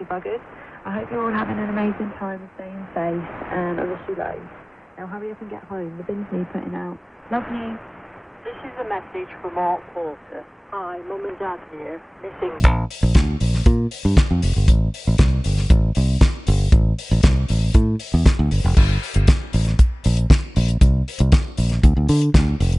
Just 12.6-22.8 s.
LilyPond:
<<
  \new Staff \with { instrumentName = "Fingered electric bass" } { \clef bass \time 4/4 \key g \dorian \tempo 4 = 117 bes,,8 r16 bes,,16 d,8 bes,,8 bes,8 r16 g,16 r16 f,16 f,,16 g,,16 | a,,8 r16 a,,16 c,8 g,,8 a,,8 c,8 r8 g,,8 | a,,8 r16 a,,16 c,8 a,,8 a,8 r16 e,16 r16 d,16 g,,16 f,,16 | g,,8 r16 g,,16 r8 a,,8 r8 bes,,8 r8 bes,,8 |
c,8 r16 c,16 r8 bes,,8 d,16 d,16 d8 d,8 f,,8 | }
  \new DrumStaff \with { instrumentName = "Drums" } \drummode { \time 4/4 <hh bd>8 hho8 <hh bd sn>8 hho16 sn16 <hh bd>8 hho8 <hh bd sn>8 hho8 | <hh bd>8 hho8 <hh bd sn>8 hho16 sn16 <hh bd>8 hho8 <hh bd sn>8 hho8 | <hh bd>8 hho8 <hh bd sn>8 hho8 <hh bd>8 hho8 <hh bd sn>8 hho8 | <cymc bd>8 hho16 hh16 <hh bd sn>8 hho16 <hh sn>16 <hh bd>8 hho16 hh16 <hh bd sn>8 hho16 hh16 |
<hh bd>8 hho16 hh16 <hh bd sn>8 hho16 <hh sn>16 <hh bd>8 hho16 hh16 <hh bd sn>8 hho16 hh16 | }
>>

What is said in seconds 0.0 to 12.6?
buggers. I hope you're all having an amazing time and staying safe, and I wish you loads. Now hurry up and get home. The bins need putting out. Love you. This is a message from Mark Porter. Hi, Mum and Dad here, missing